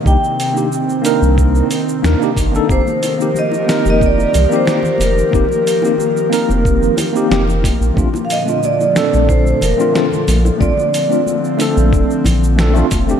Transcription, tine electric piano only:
X:1
M:4/4
L:1/16
Q:1/4=91
K:Fmix
V:1 name="Tine electric piano"
[B,DEG] z2 [B,DEG] z2 [B,DEB]4 z2 [B,DEB] [B,DEG] z [B,DEA] | [B,CEG] z2 [B,CEG] z2 [B,CEB]4 z [B,CEG] [B,CEG] z3 | [B,CEG] z2 [B,CEG] z2 [B,CEB]4 z [B,CEG] [B,CEG] z3 | [A,CDF] z2 [A,CDF] z2 [A,CDA]4 z [A,CDF] [A,CDF] z3 |
[A,CDF] z2 [A,CDF] z2 [A,CDA]4 z2 [A,CDA] [A,CDF] z [A,CDG] |]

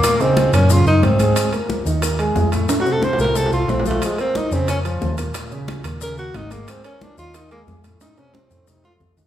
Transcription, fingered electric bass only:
X:1
M:4/4
L:1/8
Q:1/4=181
K:Abmix
V:1 name="Fingered electric bass" clef=bass
z3 G,,2 G,, A,,2 | z3 E,,3 F,,2 | z3 C,,2 C,, B,,,2 | z3 F,,3 E,,2 |
z3 E,,3 A,,,2 | z3 E,,3 F,,2 | z3 F,,3 F,,2 |]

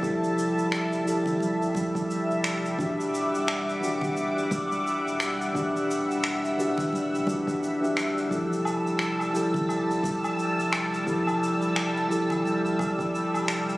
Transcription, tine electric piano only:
X:1
M:4/4
L:1/16
Q:"Swing 16ths" 1/4=87
K:Flyd
V:1 name="Tine electric piano"
[F,EGA]6 [F,EGA]8- [F,EGA]2 | [E,D^FG]6 [E,DFG]8- [E,DFG]2 | [E,D^FG]6 [E,DFG]4 [E,DFG]3 [E,DFG] z2 | [F,EGA]6 [F,EGA]8- [F,EGA]2 |
[F,EGA]6 [F,EGA]8- [F,EGA]2 |]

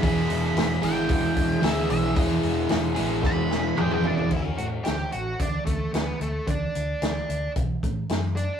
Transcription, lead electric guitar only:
X:1
M:4/4
L:1/16
Q:1/4=112
K:Dlyd
V:1 name="Lead electric guitar"
b6 =g2 g4 e2 e2 | z8 b4 =g g [Da]2 | E2 F2 =G2 F2 D2 A,2 B,2 A,2 | D8 z6 D2 |]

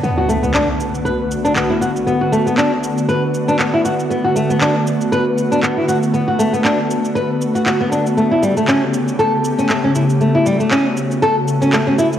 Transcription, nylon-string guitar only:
X:1
M:4/4
L:1/16
Q:"Swing 16ths" 1/4=118
K:Bm
V:1 name="Nylon-string guitar"
B, F A, B, D z3 B z2 D B, E F z | B, F A, B, D z3 B z2 D B, E F z | B, F A, B, D z3 B z2 D B, E F z | B, F A, B, D z3 B z2 F F B, D z |
A, E G, A, C z3 A z2 C A, C E z | A, E G, A, C z3 A z2 C A, C E z |]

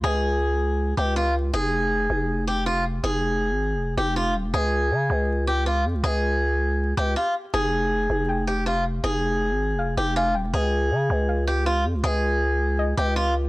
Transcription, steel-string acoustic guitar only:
X:1
M:4/4
L:1/8
Q:1/4=160
K:Fm
V:1 name="Steel-string acoustic guitar"
A4- A G F z | A4- A G F z | A4- A G F z | A4- A G F z |
A4- A G F z | A4- A G F z | A4- A G F z | A4- A G F z |
A4- A G F z |]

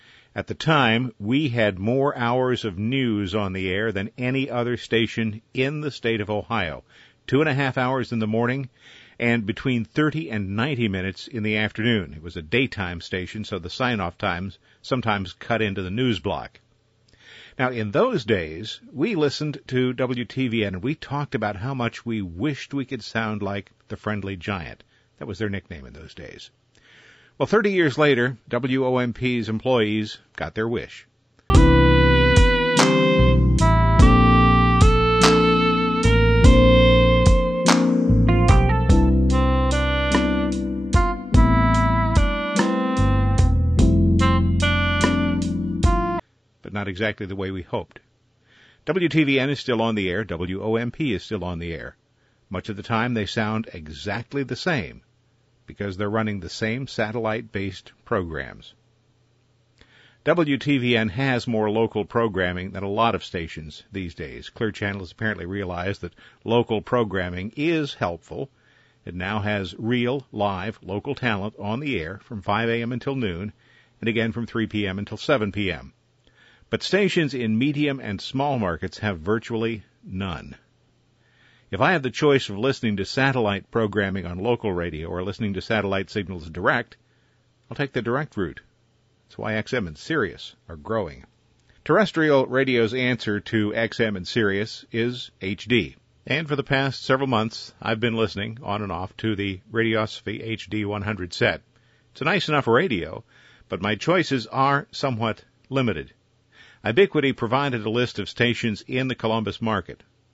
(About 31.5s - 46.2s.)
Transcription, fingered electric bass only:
X:1
M:6/8
L:1/8
Q:3/8=49
K:C
V:1 name="Fingered electric bass" clef=bass
C,,2 z2 B,,, A,,, | _B,,,4- B,,, A,,, | _B,,,2 z2 A,,, =B,,, | C,,4- C,, _A,,, |
A,,,2 z2 G,,, E,,, | F,,,4- F,,, _A,,, |]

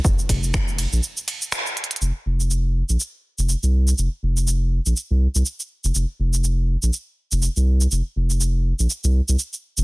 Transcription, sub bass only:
X:1
M:4/4
L:1/16
Q:"Swing 16ths" 1/4=122
K:Cphr
V:1 name="Sub bass" clef=bass
F,,, z F,,,4- F,,, B,,, z8 | F,,, z F,,,4- F,,, B,,, z3 F,,, z C,,3 | F,,, z F,,,4- F,,, B,,, z C,, z C,, z3 F,,, | F,,, z F,,,4- F,,, B,,, z3 F,,, z C,,3 |
F,,, z F,,,4- F,,, B,,, z C,, z C,, z3 F,,, |]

